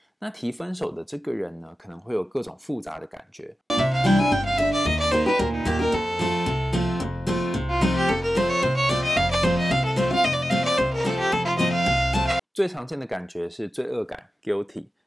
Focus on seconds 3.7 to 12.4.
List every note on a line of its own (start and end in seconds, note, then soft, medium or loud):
3.70 3.81 D5 loud
3.77 4.16 C2 medium
3.77 4.29 C3 medium
3.77 3.92 E5 medium
3.93 4.08 F5 medium
4.04 4.18 E3 medium
4.04 4.18 G3 loud
4.04 4.18 D4 medium
4.04 4.17 E4 loud
4.04 4.21 G5 medium
4.18 4.32 D4 medium
4.18 4.31 E4 medium
4.18 4.34 G#5 loud
4.31 4.70 G1 medium
4.31 4.57 C3 medium
4.31 4.44 G5 medium
4.45 4.59 F5 medium
4.58 4.84 D3 loud
4.58 4.72 E5 medium
4.73 4.88 D5 medium
4.85 5.23 D#2 medium
4.85 5.10 D#3 medium
4.85 4.99 D#5 loud
4.99 5.13 D5 medium
5.12 5.25 D#3 medium
5.12 5.26 A#3 medium
5.12 5.26 D#4 loud
5.12 5.25 G4 medium
5.12 5.25 C5 medium
5.26 5.40 D#4 soft
5.26 5.39 G4 medium
5.26 5.41 B4 medium
5.39 5.62 D2 medium
5.39 5.91 A#2 loud
5.39 5.52 A#4 medium
5.52 5.68 D#4 medium
5.65 5.89 D#2 medium
5.65 5.79 D#3 loud
5.65 5.80 A#3 loud
5.65 5.80 D#4 loud
5.65 5.80 G4 medium
5.65 5.78 G4 loud
5.79 5.93 D#4 soft
5.79 5.92 G4 medium
5.79 5.96 A#4 medium
5.92 6.44 F2 medium
5.92 6.31 F2 medium
5.92 6.75 A4 medium
6.19 6.45 F3 medium
6.19 6.46 A3 medium
6.19 6.46 C4 medium
6.19 6.47 F4 medium
6.46 6.85 C2 medium
6.46 6.98 C3 medium
6.73 6.99 F3 medium
6.73 6.99 A3 medium
6.73 7.00 C4 loud
6.73 7.00 F4 medium
7.00 7.39 F1 medium
7.00 7.52 F2 medium
7.26 7.53 F3 medium
7.26 7.53 A3 medium
7.26 7.54 C4 medium
7.26 7.54 F4 loud
7.54 7.93 C2 medium
7.54 8.06 C3 medium
7.69 7.83 F4 medium
7.81 8.07 F3 loud
7.81 8.08 A3 medium
7.81 8.08 C4 loud
7.81 7.95 D#4 medium
7.81 8.08 F4 loud
7.96 8.10 G4 medium
8.08 8.47 F1 medium
8.08 8.60 F2 medium
8.08 8.22 A4 medium
8.23 8.38 A#4 medium
8.35 8.61 F3 medium
8.35 8.62 A3 medium
8.35 8.62 C4 loud
8.35 8.62 F4 loud
8.35 8.51 C5 medium
8.49 8.64 C#5 loud
8.62 9.01 C2 medium
8.62 9.14 C3 medium
8.62 8.76 C5 medium
8.76 8.90 C#5 medium
8.89 9.15 F3 loud
8.89 9.15 A3 medium
8.89 9.16 C4 loud
8.89 9.16 F4 loud
8.89 9.03 D5 loud
9.04 9.18 D#5 loud
9.16 9.54 F1 medium
9.16 9.68 F2 medium
9.16 9.30 F5 loud
9.31 9.45 D5 medium
9.43 9.69 F3 loud
9.43 9.69 A3 loud
9.43 9.70 C4 loud
9.43 9.70 F4 medium
9.43 9.57 C5 medium
9.58 9.73 D#5 medium
9.70 10.08 C2 medium
9.70 10.22 C3 loud
9.70 9.84 F5 loud
9.85 9.98 A4 medium
9.96 10.10 F3 medium
9.96 10.11 A3 medium
9.96 10.11 C4 loud
9.96 10.09 F4 loud
9.96 10.11 C5 medium
10.11 10.25 C4 soft
10.11 10.24 F4 medium
10.11 10.26 F5 loud
10.24 10.62 F1 medium
10.24 10.75 F2 medium
10.24 10.35 D#5 medium
10.33 10.44 D5 medium
10.42 10.51 D#5 medium
10.50 10.77 F3 medium
10.50 10.77 A3 loud
10.50 10.77 C4 loud
10.50 10.78 F4 medium
10.50 10.64 F5 loud
10.65 10.79 D5 loud
10.77 11.16 C2 medium
10.77 11.30 C3 medium
10.77 10.92 C5 medium
10.93 11.08 A#4 medium
11.04 11.30 F3 medium
11.04 11.31 A3 loud
11.04 11.31 C4 loud
11.04 11.31 F4 loud
11.04 11.18 A4 medium
11.19 11.34 G4 medium
11.32 11.71 F1 medium
11.32 11.83 F2 medium
11.32 11.44 A4 medium
11.45 11.53 F4 medium
11.58 11.85 F3 medium
11.58 11.85 A3 medium
11.58 11.85 C4 medium
11.58 11.86 F4 loud
11.58 11.71 D#5 medium
11.72 12.15 F5 loud
11.86 12.24 C2 medium
11.86 12.37 C3 medium
12.13 12.39 F3 medium
12.13 12.39 A3 medium
12.13 12.40 C4 loud
12.13 12.40 F4 loud
12.13 12.26 A5 loud
12.27 12.39 F5 loud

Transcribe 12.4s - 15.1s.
最常见的感觉是罪恶感 （guilty）。